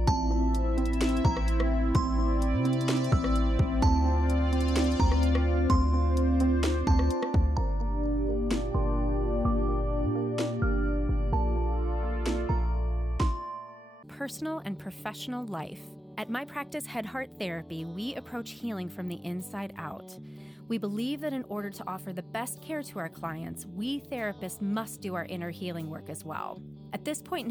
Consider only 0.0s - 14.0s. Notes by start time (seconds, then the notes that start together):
Already playing: A3
0.07 A1 C4 E4 E5 A5, kick, closed hi-hat
0.31 C4
0.55 closed hi-hat
0.77 C4, closed hi-hat
0.86 closed hi-hat
0.93 closed hi-hat
1.01 C4, snare, closed hi-hat
1.09 closed hi-hat
1.17 closed hi-hat
1.24 A1 C4 A#5, kick
1.37 cross-stick
1.48 closed hi-hat
1.60 cross-stick
1.95 A1 C4 D5 C6, kick, closed hi-hat
2.18 C4
2.42 closed hi-hat
2.54 C3
2.65 C4, closed hi-hat
2.73 closed hi-hat
2.81 closed hi-hat
2.89 C4, snare, closed hi-hat
2.97 closed hi-hat
3.04 closed hi-hat
3.12 A1 C4 E6, kick
3.24 cross-stick
3.36 closed hi-hat
3.59 A1, kick
3.82 D2 C4 D4 F4 C5 D5 F5 A5, kick, closed hi-hat
4.05 C4
4.30 closed hi-hat
4.53 C4, closed hi-hat
4.61 closed hi-hat
4.68 closed hi-hat
4.76 C4, snare, closed hi-hat
4.84 closed hi-hat
4.92 closed hi-hat
5.00 D2 C4 A#5, kick
5.12 cross-stick
5.23 closed hi-hat
5.35 cross-stick
5.70 D2 C4 C5 D5 C6, kick, closed hi-hat
5.93 C4
6.17 closed hi-hat
6.40 C4, closed hi-hat
6.64 C4, snare, closed hi-hat
6.87 D2 C4 A5, kick
6.99 cross-stick
7.11 closed hi-hat
7.22 cross-stick
7.34 D2, kick
7.57 G1 A#2 A#3 D4 G4 D5 A#5
7.81 A#3
8.28 A#3
8.51 A#3, snare
8.74 G1 A#3 C6
9.45 G1 A#3 D6
9.68 A#3
10.04 A#2
10.15 A#3
10.39 A#3, snare
10.62 G1 A#3 F6
11.09 G1
11.32 A#1 A3 A#3 F4 A4 A5
11.56 A#3
12.03 A#3
12.26 A#3, snare
12.49 A#1 A#3 A#5
13.20 C6, kick, snare